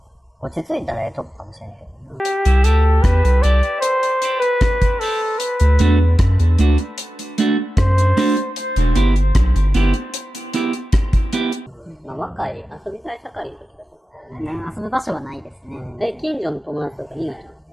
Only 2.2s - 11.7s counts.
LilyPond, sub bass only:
\new Staff \with { instrumentName = "Sub bass" } { \clef bass \time 4/4 \key e \minor \tempo 4 = 76 r16 c,16 d,8 e,16 c,16 c,16 r2 r16 | r16 d,16 e,8 fis,16 e,16 d,16 r4 r16 fis,8 r8 | r16 e,,16 g,,8 b,,16 g,,16 g,,16 r2 r16 | }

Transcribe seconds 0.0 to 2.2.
落ち着いたらええとこかもしれんけど。